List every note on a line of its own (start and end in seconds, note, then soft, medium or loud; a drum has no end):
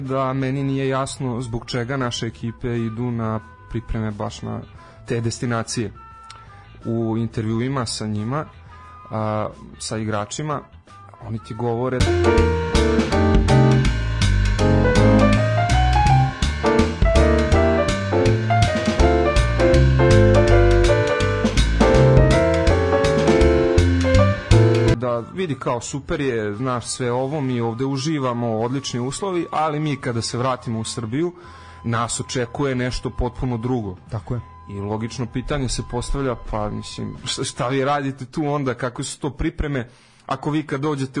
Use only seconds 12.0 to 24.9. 12.01 12.36 F2 medium
12.01 kick soft
12.01 hi-hat pedal medium
12.01 ride medium
12.06 12.26 F4 medium
12.24 12.36 A#3 medium
12.24 12.36 D4 medium
12.24 12.37 E4 medium
12.24 12.37 A4 medium
12.24 13.09 A#4 medium
12.24 ride soft
12.37 12.73 E2 medium
12.37 kick soft
12.37 ride medium
12.73 13.10 D2 medium
12.73 12.95 A#3 medium
12.73 12.95 D4 medium
12.73 12.96 E4 medium
12.73 12.96 A4 medium
12.73 kick soft
12.73 hi-hat pedal medium
12.73 ride medium
12.98 snare soft
13.11 13.47 F2 medium
13.11 13.32 A3 medium
13.11 13.32 D4 medium
13.11 13.32 D#4 medium
13.11 13.33 G4 medium
13.11 kick soft
13.11 ride medium
13.35 kick medium
13.48 13.84 C2 medium
13.48 13.69 A3 medium
13.48 13.69 D4 medium
13.48 13.69 D#4 medium
13.48 13.70 G4 medium
13.48 kick soft
13.48 hi-hat pedal medium
13.48 ride medium
13.71 ride soft
13.85 14.20 A1 medium
13.85 kick soft
13.85 ride medium
14.21 14.57 G1 medium
14.21 kick soft
14.21 hi-hat pedal medium
14.21 ride medium
14.45 ride soft
14.58 14.94 F#1 medium
14.58 14.79 A3 medium
14.58 14.79 C4 medium
14.58 14.80 D#4 medium
14.58 14.80 G#4 medium
14.58 kick soft
14.58 ride medium
14.84 14.96 B4 medium
14.95 15.31 G#1 medium
14.95 15.16 A3 medium
14.95 15.16 C4 medium
14.95 15.17 D#4 medium
14.95 15.17 G#4 medium
14.95 kick soft
14.95 hi-hat pedal medium
14.95 ride medium
15.00 15.20 C5 medium
15.19 15.33 D5 loud
15.19 ride soft
15.32 15.68 A1 medium
15.32 kick soft
15.32 ride medium
15.37 15.57 D#5 medium
15.57 15.70 F5 medium
15.69 16.05 B1 medium
15.69 kick soft
15.69 hi-hat pedal medium
15.69 ride medium
15.73 15.94 F#5 medium
15.93 16.07 G#5 loud
15.93 ride soft
16.05 16.27 C2 medium
16.05 kick soft
16.05 ride medium
16.10 16.22 G5 medium
16.28 muted upright bass stroke soft
16.42 16.77 D2 medium
16.42 kick soft
16.42 hi-hat pedal medium
16.42 ride medium
16.63 16.77 A#3 medium
16.63 16.77 D4 medium
16.63 16.77 E4 medium
16.63 16.77 A4 medium
16.63 ride soft
16.78 17.14 E2 medium
16.78 kick soft
16.78 snare soft
16.78 ride medium
17.02 17.17 E5 medium
17.02 kick medium
17.15 17.51 D2 medium
17.15 17.36 A#3 medium
17.15 17.36 D4 medium
17.15 17.37 E4 medium
17.15 17.37 A4 medium
17.15 kick soft
17.15 hi-hat pedal medium
17.15 ride medium
17.20 17.52 D#5 medium
17.38 ride soft
17.51 17.87 E2 medium
17.51 17.73 A#3 medium
17.51 17.73 D4 medium
17.51 17.74 E4 medium
17.51 17.74 G4 medium
17.51 kick soft
17.51 ride medium
17.55 17.77 E5 medium
17.78 18.24 D5 medium
17.88 18.24 G2 medium
17.88 kick soft
17.88 hi-hat pedal medium
17.88 ride medium
18.12 18.24 C4 medium
18.12 18.25 C#4 medium
18.12 18.25 F4 medium
18.12 18.25 A4 medium
18.25 18.61 A2 medium
18.25 kick soft
18.25 ride medium
18.50 18.63 F5 medium
18.62 18.98 F2 medium
18.62 kick soft
18.62 hi-hat pedal medium
18.62 ride medium
18.68 19.00 D#5 medium
18.75 snare soft
18.85 snare soft
18.85 ride soft
18.98 19.35 D2 medium
18.98 19.20 C4 medium
18.98 19.20 E4 medium
18.98 19.20 F4 medium
18.98 19.21 A4 medium
18.98 kick soft
18.98 ride medium
19.03 19.24 F5 medium
19.26 19.71 D5 medium
19.36 19.72 A#1 medium
19.36 kick soft
19.36 hi-hat pedal medium
19.36 ride medium
19.58 19.71 C4 medium
19.58 19.72 E4 medium
19.58 19.72 F4 medium
19.58 19.72 C5 medium
19.58 ride soft
19.73 20.09 C2 medium
19.73 kick soft
19.73 ride medium
19.99 20.33 C4 medium
19.99 20.33 F4 medium
19.99 20.32 A4 medium
19.99 20.32 C5 medium
20.09 20.45 G#1 medium
20.09 kick soft
20.09 hi-hat pedal medium
20.09 ride medium
20.34 20.48 D4 medium
20.34 20.48 F4 medium
20.34 20.48 A4 medium
20.34 20.47 D5 medium
20.34 ride soft
20.47 20.83 G1 medium
20.47 20.83 F5 medium
20.47 kick soft
20.47 ride medium
20.51 20.83 F4 medium
20.51 20.84 B4 medium
20.51 20.83 D5 medium
20.71 ride soft
20.84 21.05 A1 medium
20.84 kick soft
20.84 hi-hat pedal medium
20.84 ride medium
20.88 21.08 D4 medium
20.88 21.09 A4 medium
20.88 21.08 B4 medium
20.88 21.08 D5 medium
21.06 21.43 B4 medium
21.06 21.42 D5 medium
21.06 muted upright bass stroke soft
21.06 ride soft
21.10 21.43 D4 medium
21.10 21.43 A4 medium
21.20 21.56 G1 medium
21.20 kick soft
21.20 ride medium
21.44 snare soft
21.56 21.92 A1 medium
21.56 kick soft
21.56 hi-hat pedal medium
21.56 ride medium
21.80 22.28 A#3 medium
21.80 22.16 C4 medium
21.80 22.28 D4 medium
21.80 22.28 E4 medium
21.80 22.15 G4 medium
21.80 22.28 A4 medium
21.80 22.15 C5 medium
21.80 snare medium
21.80 ride soft
21.94 22.29 C2 medium
21.94 kick soft
21.94 snare soft
21.94 ride medium
22.17 22.30 D#4 medium
22.17 22.30 D#5 medium
22.17 kick medium
22.30 22.66 E2 medium
22.30 22.66 E4 medium
22.30 22.66 A#4 medium
22.30 22.66 C5 medium
22.30 22.65 E5 loud
22.30 kick soft
22.30 hi-hat pedal medium
22.30 ride medium
22.54 ride soft
22.67 23.03 F2 medium
22.67 22.91 C#4 medium
22.67 22.91 G4 medium
22.67 22.91 A4 medium
22.67 22.91 C#5 medium
22.67 kick soft
22.67 ride medium
22.92 23.26 C#4 medium
22.92 23.26 G4 medium
22.92 23.26 A4 medium
22.92 23.26 C#5 medium
23.03 23.39 D#2 medium
23.03 kick soft
23.03 hi-hat pedal medium
23.03 ride medium
23.17 snare soft
23.26 23.74 C4 medium
23.26 23.74 E4 medium
23.26 23.75 F4 medium
23.26 23.75 A4 medium
23.26 snare soft
23.26 ride soft
23.41 23.62 D2 medium
23.41 kick soft
23.41 ride medium
23.63 muted upright bass stroke soft
23.77 24.13 F2 medium
23.77 kick soft
23.77 hi-hat pedal medium
23.77 ride medium
24.01 24.16 C5 medium
24.01 ride soft
24.14 24.36 G2 medium
24.14 kick soft
24.14 ride medium
24.19 24.31 D5 medium
24.37 muted upright bass stroke soft
24.51 24.86 A2 medium
24.51 24.88 B3 medium
24.51 24.85 E4 medium
24.51 24.88 F4 medium
24.51 24.89 A4 medium
24.51 kick soft
24.51 hi-hat pedal medium
24.51 ride medium
24.74 ride soft
24.87 24.94 C2 medium
24.87 24.94 E3 medium
24.87 24.94 E4 medium
24.87 kick soft
24.87 ride medium